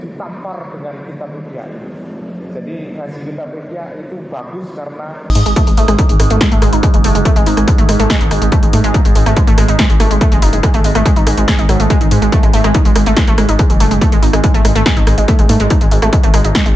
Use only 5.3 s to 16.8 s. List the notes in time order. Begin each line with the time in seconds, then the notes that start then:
Already playing: G#2 D#6
5.35 G#2 G#3, open hi-hat
5.46 G#1 G#3, closed hi-hat
5.56 A3, kick, closed hi-hat
5.67 G#1 G#3, closed hi-hat
5.77 G#1 A3, open hi-hat
5.88 G#1 G#3, cross-stick, closed hi-hat
5.99 D#4, kick, closed hi-hat
6.09 G#1 G#3, closed hi-hat
6.20 G#1 G#3, cross-stick, open hi-hat
6.30 G#1 A3, closed hi-hat
6.41 G#3, kick, snare, closed hi-hat
6.52 G#1 A3, closed hi-hat
6.62 G#1 G#3, cross-stick, open hi-hat
6.73 G#1 D#4, closed hi-hat
6.83 G#3, kick, closed hi-hat
6.94 F#1 G#3, closed hi-hat
7.04 F#1 A3, open hi-hat
7.15 F#1 G#3, closed hi-hat
7.25 A3, kick, closed hi-hat
7.36 G#1 G#3, closed hi-hat
7.46 G#1 D#4, open hi-hat
7.57 G#1 G#3, cross-stick, closed hi-hat
7.68 G#3, kick, closed hi-hat
7.78 G#1 A3, closed hi-hat
7.89 G#1 G#3, cross-stick, open hi-hat
7.99 G#1 A3, closed hi-hat
8.10 G#3, kick, snare, closed hi-hat
8.20 G#1 D#4, closed hi-hat
8.31 G#1 G#3, cross-stick, open hi-hat
8.41 G#1 G#3, closed hi-hat
8.52 A3, kick, closed hi-hat
8.63 G#1 G#3, closed hi-hat
8.73 G#2 A3, open hi-hat
8.84 G#1 G#3, closed hi-hat
8.94 D#4, kick, closed hi-hat
9.05 G#1 G#3, closed hi-hat
9.15 G#1 G#3, open hi-hat
9.26 G#1 A3, cross-stick, closed hi-hat
9.37 G#3, kick, closed hi-hat
9.47 G#1 A3, closed hi-hat
9.58 G#1 G#3, cross-stick, open hi-hat
9.68 G#1 D#4, closed hi-hat
9.79 G#3, kick, snare, closed hi-hat
9.90 G#1 G#3, closed hi-hat
10.00 G#1 A3, cross-stick, open hi-hat
10.11 G#1 G#3, closed hi-hat
10.21 A3, kick, closed hi-hat
10.32 F#1 G#3, closed hi-hat
10.42 F#1 D#4, open hi-hat
10.53 F#1 G#3, closed hi-hat
10.63 G#3, kick, cross-stick, closed hi-hat
10.74 G#1 A3, closed hi-hat
10.84 G#1 G#3, open hi-hat
10.95 G#1 A3, cross-stick, closed hi-hat
11.06 G#3, kick, closed hi-hat
11.16 G#1 D#4, closed hi-hat
11.27 G#1 G#3, cross-stick, open hi-hat
11.38 G#1 G#3, closed hi-hat
11.48 G#4, kick, snare, closed hi-hat
11.59 G#1 D#4, closed hi-hat
11.69 G#1 F#3, cross-stick, open hi-hat
11.80 G#1 A3, closed hi-hat
11.90 G#3, kick, closed hi-hat
12.01 G#1 D#4, closed hi-hat
12.11 G#2 G#3, open hi-hat
12.22 G#1 G#3, closed hi-hat
12.32 A3, kick, closed hi-hat
12.43 G#1 G#3, closed hi-hat
12.53 G#1 A3, open hi-hat
12.64 G#1 G#3, cross-stick, closed hi-hat
12.74 D#4, kick, closed hi-hat
12.85 G#1 G#3, closed hi-hat
12.96 G#1 G#3, cross-stick, open hi-hat
13.06 G#1 A3, closed hi-hat
13.17 G#3, kick, snare, closed hi-hat
13.27 G#1 A3, closed hi-hat
13.38 G#1 G#3, cross-stick, open hi-hat
13.49 G#1 D#4, closed hi-hat
13.59 G#3, kick, closed hi-hat
13.70 F#1 G#3, closed hi-hat
13.80 F#1 A3, open hi-hat
13.91 F#1 G#3, closed hi-hat
14.01 A3, kick, closed hi-hat
14.12 G#1 G#3, closed hi-hat
14.22 G#1 D#4, open hi-hat
14.33 G#1 G#3, cross-stick, closed hi-hat
14.44 G#3, kick, closed hi-hat
14.54 G#1 A3, closed hi-hat
14.65 G#1 G#3, cross-stick, open hi-hat
14.75 G#1 A3, closed hi-hat
14.86 G#3, kick, snare, closed hi-hat
14.97 G#1 D#4, closed hi-hat
15.07 G#1 G#3, cross-stick, open hi-hat
15.18 G#1 G#3, closed hi-hat
15.28 A3, kick, closed hi-hat
15.39 G#1 G#3, closed hi-hat
15.49 G#2 A3, open hi-hat
15.60 G#1 G#3, closed hi-hat
15.70 D#4, kick, closed hi-hat
15.81 G#1 G#3, closed hi-hat
15.91 G#1 G#3, open hi-hat
16.02 G#1 A3, cross-stick, closed hi-hat
16.13 G#3, kick, closed hi-hat
16.23 G#1 A3, closed hi-hat
16.34 G#1 G#3, cross-stick, open hi-hat
16.44 G#1 D#4, closed hi-hat
16.55 G#3, kick, snare, closed hi-hat
16.66 G#1 G#3, closed hi-hat